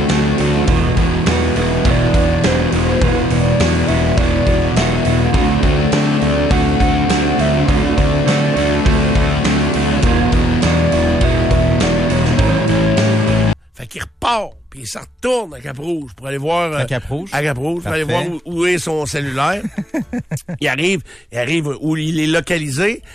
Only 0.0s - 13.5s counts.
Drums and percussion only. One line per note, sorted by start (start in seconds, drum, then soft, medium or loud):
0.09 snare loud
0.09 open hi-hat medium
0.38 open hi-hat medium
0.67 kick loud
0.67 open hi-hat medium
0.97 kick medium
0.97 open hi-hat soft
1.26 snare loud
1.26 open hi-hat medium
1.56 open hi-hat soft
1.85 kick loud
1.85 open hi-hat medium
2.14 kick medium
2.14 open hi-hat medium
2.43 snare loud
2.43 open hi-hat medium
2.72 open hi-hat medium
3.02 kick loud
3.02 open hi-hat medium
3.30 open hi-hat medium
3.60 snare loud
3.60 open hi-hat medium
3.88 open hi-hat medium
4.18 kick loud
4.18 open hi-hat medium
4.47 kick medium
4.47 open hi-hat medium
4.76 snare loud
4.76 open hi-hat medium
5.05 open hi-hat medium
5.34 kick loud
5.34 open hi-hat medium
5.63 kick medium
5.63 open hi-hat soft
5.92 snare loud
5.92 open hi-hat medium
6.22 open hi-hat soft
6.51 kick loud
6.51 open hi-hat medium
6.80 kick medium
6.80 open hi-hat medium
7.09 snare loud
7.09 open hi-hat medium
7.39 open hi-hat medium
7.69 kick loud
7.69 open hi-hat medium
7.98 kick medium
7.98 open hi-hat medium
8.28 snare loud
8.28 open hi-hat medium
8.56 open hi-hat medium
8.86 kick loud
8.86 open hi-hat medium
9.15 kick medium
9.15 open hi-hat medium
9.44 snare loud
9.44 open hi-hat medium
9.74 open hi-hat medium
10.02 kick loud
10.02 open hi-hat medium
10.32 kick medium
10.32 open hi-hat medium
10.62 snare loud
10.62 open hi-hat medium
10.92 open hi-hat soft
11.21 kick loud
11.21 open hi-hat medium
11.51 kick medium
11.51 open hi-hat medium
11.80 snare loud
11.80 open hi-hat medium
12.10 open hi-hat medium
12.25 snare soft
12.39 kick loud
12.39 open hi-hat medium
12.68 open hi-hat soft
12.97 snare loud
12.97 open hi-hat medium
13.27 open hi-hat soft